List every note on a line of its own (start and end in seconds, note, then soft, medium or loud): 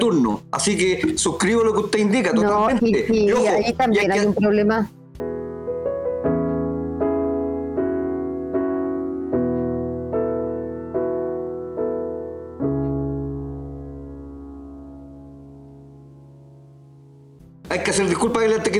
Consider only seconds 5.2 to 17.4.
5.20 6.20 E2 soft
5.20 6.20 B2 medium
5.20 6.27 B3 medium
5.20 6.25 E4 medium
5.20 6.27 F#4 medium
5.20 5.44 G#4 medium
5.67 5.85 B4 soft
5.86 6.04 C#5 medium
6.05 6.41 B4 soft
6.24 9.29 E2 soft
6.24 9.29 E3 medium
6.24 6.97 C#4 medium
6.24 6.97 E4 medium
6.24 6.97 G#4 medium
7.00 7.73 C#4 medium
7.00 7.73 E4 medium
7.00 7.74 G#4 medium
7.76 8.50 C#4 medium
7.76 8.51 E4 soft
7.76 8.51 F#4 medium
8.53 9.29 C#4 medium
8.53 9.29 E4 medium
8.53 9.29 F#4 medium
9.32 12.59 E2 soft
9.32 12.59 B2 soft
9.32 10.09 B3 medium
9.32 10.09 E4 medium
9.32 10.09 F#4 medium
10.12 10.90 B3 medium
10.12 10.90 E4 medium
10.12 10.90 A4 medium
10.94 11.73 B3 medium
10.94 11.74 E4 soft
10.94 11.74 F#4 medium
11.77 12.58 B3 soft
11.77 12.59 E4 soft
11.77 12.59 A4 medium
12.60 15.62 C#2 soft
12.60 15.61 C#4 soft
12.60 15.63 E4 soft
12.60 15.65 G#4 medium